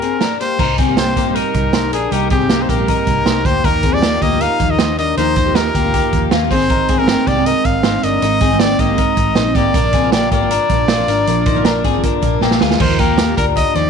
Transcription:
Already playing: A#4
0.02 C4 G#4, closed hi-hat
0.21 D4 A#4, snare, closed hi-hat
0.40 A#3 G4 C5, closed hi-hat
0.59 C2 G3 A#3 D#4 G4 A#4, kick, crash
0.78 C4 G#4, kick, closed hi-hat
0.88 C3 G3 A#3 D#4 G4
0.97 A#3 G4 C5, snare, closed hi-hat
1.16 A#1 A#3 G4, kick, closed hi-hat
1.25 C3 G3 A#3 D#4 G4 C5
1.35 D#4 A#4, closed hi-hat
1.54 C2 G3 A#3 D#4 G4, kick, closed hi-hat
1.73 D#4 C5, snare, closed hi-hat
1.82 A#3 D#4 G4
1.93 A#1 D4 G#4 A#4, closed hi-hat
2.11 C2 G3 A#3 D#4 G4 A#4, closed hi-hat
2.30 C4 G4 G#4, kick, closed hi-hat
2.40 C3 G3 A#3 D#4 G4
2.49 A#3 G4, snare, closed hi-hat
2.62 C5
2.69 A#1 A#3 G4 A#4, kick, closed hi-hat
2.78 C3 G3 A#3 D#4 G4
2.88 D#4 A#4, kick, closed hi-hat
3.06 C2 G3 A#3 D#4 G4, kick, closed hi-hat
3.26 C2 D#4 C5, snare, closed hi-hat
3.34 A#3 D#4 G4
3.45 D2 A#3 G4 C5, kick, closed hi-hat
3.63 D#2 F3 A#3 D#4 G4 A#4, kick, closed hi-hat
3.83 C4 G#4, kick, closed hi-hat
3.93 D#3 F3 A#3 D#4 G4 D5
4.02 A#3 G4, snare, closed hi-hat
4.22 D2 A#3 G4 D#5, kick, closed hi-hat
4.30 D#3 F3 A#3 D#4 G4
4.41 D#4 A#4 F5, closed hi-hat
4.59 D#2 F3 A#3 D#4 G4, kick, closed hi-hat
4.71 D#5
4.79 D#4 C5, snare, closed hi-hat
4.88 A#3 D#4 G4
4.98 D4 A#4 D#5, closed hi-hat
5.16 D#2 F3 A#3 D#4 G4 A#4 C5, closed hi-hat
5.36 D#4 C5, kick, closed hi-hat
5.45 D#3 F3 A#3 D#4 G4
5.55 D#4 A#4, snare, closed hi-hat
5.75 D2 A#3 G4, kick, closed hi-hat
5.84 D#3 F3 A#3 D#4 G4
5.94 A#3 G4, kick, closed hi-hat
6.12 D#2 F3 A#3 D#4 G4, kick, closed hi-hat
6.31 D#2 A#3 F4, snare, closed hi-hat
6.42 A#3 D#4 G4
6.50 G#1 G#2 D#3 G#3 C4 D#4 G#4 C5, kick, open hi-hat
6.70 D#4 A#4, kick, closed hi-hat
6.88 C4 G#4, kick, closed hi-hat
6.99 G#2 D#3 G#3 C4 D#4 G#4 A#4
7.08 C4 G4, snare, closed hi-hat
7.27 C2 A#3 G4 D5, kick, closed hi-hat
7.37 G#2 D#3 G#3 C4 D#4 G#4
7.46 D#4 A#4 D#5, closed hi-hat
7.65 G#1 G#3 C4 D#4 G#4 F5, kick, closed hi-hat
7.83 D#4 C5, snare, closed hi-hat
7.94 G#3 C4 D#4 G#4
8.03 G1 D4 A#4 D#5, closed hi-hat
8.22 G#1 G#3 C4 D#4 G#4 A#4, closed hi-hat
8.40 C4 G#4, kick, closed hi-hat
8.51 G#2 D#3 G#3 C4 D#4 G#4
8.59 C4 G4 D5, snare, closed hi-hat
8.79 G#1 A#3 G4 D#5, kick, closed hi-hat
8.89 G#2 D#3 G#3 C4 D#4 G#4
8.98 D#4 A#4, kick, closed hi-hat
9.16 G#1 G#3 C4 D#4 G#4, kick, closed hi-hat
9.35 A#1 D#4 C5, snare, closed hi-hat
9.45 G#3 C4 D#4 G#4
9.55 G#1 A#3 G4 D5, kick, closed hi-hat
9.74 A#1 F3 A#3 D4 A#4, kick, closed hi-hat
9.93 C4 G#4, kick, closed hi-hat
10.03 A#2 D3 F3 A#3 D4 A#4
10.12 A#3 G4 D5, snare, closed hi-hat
10.32 G#1 A#3 G4 D5, kick, closed hi-hat
10.41 A#2 D3 F3 A#3 D4 A#4
10.51 D4 A#4, closed hi-hat
10.69 A#1 F3 A#3 D4 A#4, kick, closed hi-hat
10.88 F4 C5, snare, closed hi-hat
10.98 F3 A#3 D4 A#4
11.07 G#1 D4 A#4, closed hi-hat
11.26 A#1 F3 A#3 D4 A#4, closed hi-hat
11.46 D#4 C5, kick, closed hi-hat
11.55 A#2 D3 F3 A#3 D4 A#4
11.65 D4 A#4, snare, closed hi-hat
11.84 G#1 C4 G#4, kick, closed hi-hat
11.93 A#2 D3 F3 A#3 D4 A#4
12.03 D4 A#4, kick, closed hi-hat
12.22 A#1 F3 A#3 D4 A#4, kick, closed hi-hat
12.41 A#1 A#3 G4, snare
12.51 F3 A#3 D4 A#4, snare
12.61 D2 G#3 F4, snare
12.70 snare
12.79 D#2 D#3 F3 A#3 D#4 F4 G4 A#4 C5, kick, crash
12.99 A#3 G4 A#4, kick, closed hi-hat
13.08 A#3 F4 G4
13.18 snare, closed hi-hat
13.27 A#3 F4 G4
13.37 D2 D4 A#4, kick, closed hi-hat
13.56 D#5, kick, closed hi-hat
13.74 D#2 F3 A#3 D#4 F4 G4 C5 D5, closed hi-hat

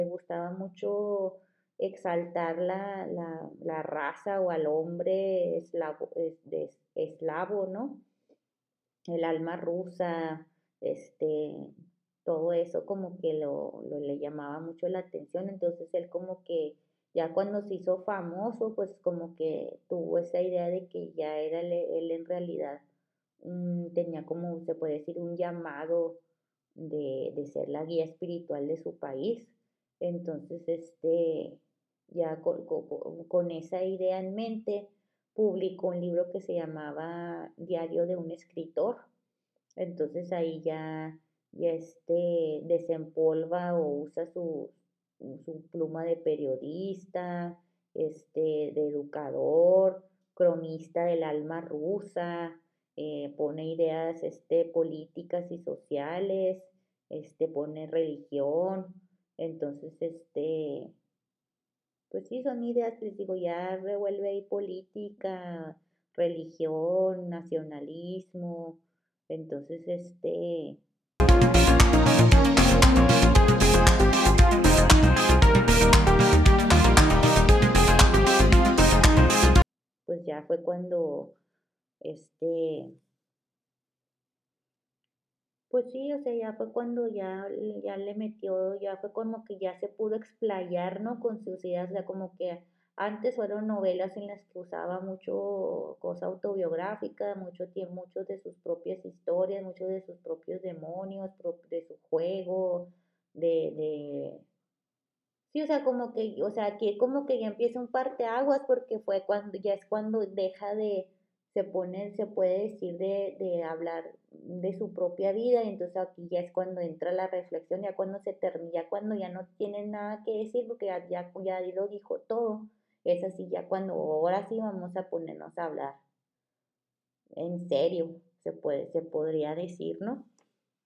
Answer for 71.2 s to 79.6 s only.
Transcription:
Already playing: F3
71.28 F3 A#3 C#4 F4 A#4 C#5, kick, closed hi-hat
71.41 A#3, closed hi-hat, high tom
71.54 A#1 C#4 F4, open hi-hat
71.67 A#1 A#3 C#4 F4 C#5, closed hi-hat
71.80 F3, kick, clap, closed hi-hat
71.93 A#1 A#3 D#4, closed hi-hat
72.06 A#3 C#4 F4 C#5, open hi-hat, high tom
72.19 A#2 F4, closed hi-hat
72.31 F3 C#4, kick, closed hi-hat
72.45 A#3, closed hi-hat
72.58 F1 A#3 C4 C#4 F4 C#5, clap, open hi-hat
72.69 F1 F4, closed hi-hat
72.83 F3 C4, kick, clap, closed hi-hat
72.96 A#1 A#3 C#4 F4 C#5, closed hi-hat
73.09 C#4 F4, open hi-hat, high tom
73.22 A#1 F4, closed hi-hat
73.35 F3 G#3 C4 F4 G#4 C5, kick, closed hi-hat
73.48 G#3, closed hi-hat, high tom
73.60 F1 C4 G#4, open hi-hat
73.73 F1 G#3 C4 F4 C5, closed hi-hat
73.87 F3, kick, clap, closed hi-hat
73.99 G#1 G#3 G4, closed hi-hat
74.13 G#3 C4 F4 C5, open hi-hat
74.25 G#1 F4, closed hi-hat
74.38 F3 F4, kick, closed hi-hat
74.51 G#3, closed hi-hat
74.64 F1 G#3 C4 D#4 F4 C5, open hi-hat
74.77 F1 F4, closed hi-hat
74.90 F3 D#4, kick, clap, closed hi-hat
75.03 C2 G#3 C4 F4 C5, closed hi-hat, high tom
75.16 C4 G#4, open hi-hat
75.29 C2 F4, closed hi-hat
75.42 D#3 G3 A#3 D#4 G4 A#4, kick, closed hi-hat
75.55 G3, closed hi-hat, high tom
75.68 D#1 A#3 A#4, open hi-hat
75.81 D#1 G3 A#3 D#4 A#4, closed hi-hat
75.93 D#3, kick, clap, closed hi-hat
76.07 D#1 G3 G4, closed hi-hat
76.19 G3 A#3 D#4 A#4, open hi-hat, high tom
76.33 D#2 D#4, closed hi-hat
76.45 D#3 G4, kick, closed hi-hat
76.58 G3, closed hi-hat
76.71 D#2 D#3 F4, clap, open hi-hat
76.84 A#1 G3 A#3 D#4 A#4, closed hi-hat
76.97 D#3 D#4, kick, clap, closed hi-hat
77.10 D#1 G3 A#3 D#4 G4, closed hi-hat
77.23 G3 D#4, open hi-hat, high tom
77.36 D#1 D#4, closed hi-hat
77.49 F3 G#3 C4 F4 G#4 C5, kick, closed hi-hat
77.62 G#3, closed hi-hat, high tom
77.75 F1 C4 G#4, open hi-hat
77.87 F1 G#3 C4 F4 C5, closed hi-hat
78.00 F3, kick, clap, closed hi-hat
78.13 G#1 G#3 G4, closed hi-hat
78.26 G#3 C4 F4 C5, open hi-hat
78.39 G#1 F4, closed hi-hat
78.52 F3 F4, kick, closed hi-hat
78.65 G#3, closed hi-hat
78.78 F1 G#3 C4 D#4 F4 C5, open hi-hat
78.91 F1 F4, closed hi-hat
79.04 F3 D#4, kick, clap, closed hi-hat
79.17 C2 G#3 C4 F4 C5, closed hi-hat, high tom
79.30 C4 G#4, open hi-hat
79.43 C2 F4, closed hi-hat
79.55 F3 A#3 C#4 F4 A#4 C#5, kick, closed hi-hat

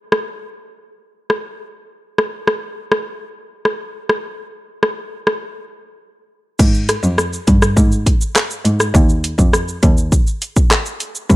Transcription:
0.12 cross-stick
1.30 cross-stick
2.18 cross-stick
2.47 cross-stick
2.92 cross-stick
3.65 cross-stick
4.09 cross-stick
4.83 cross-stick
5.27 cross-stick
6.59 G#2, kick, crash, shaker
6.74 shaker
6.89 cross-stick, closed hi-hat, shaker
7.03 F2, shaker
7.18 cross-stick, shaker
7.33 shaker
7.47 G2, kick, closed hi-hat, shaker
7.62 cross-stick, shaker
7.77 G#2, kick, shaker
7.92 shaker
8.06 kick, closed hi-hat, shaker
8.21 shaker
8.36 cross-stick, clap, shaker
8.50 shaker
8.65 G#2, closed hi-hat, shaker
8.80 cross-stick, shaker
8.95 D#2, kick, shaker
9.09 shaker
9.24 closed hi-hat, shaker
9.39 F2, kick, shaker
9.53 cross-stick, shaker
9.68 shaker
9.83 D#2, kick, closed hi-hat, shaker
9.97 shaker
10.12 kick, shaker
10.27 shaker
10.42 closed hi-hat, shaker
10.56 kick, shaker
10.71 cross-stick, clap, shaker
10.86 shaker
11.00 closed hi-hat, shaker
11.15 shaker
11.30 C2, kick, shaker

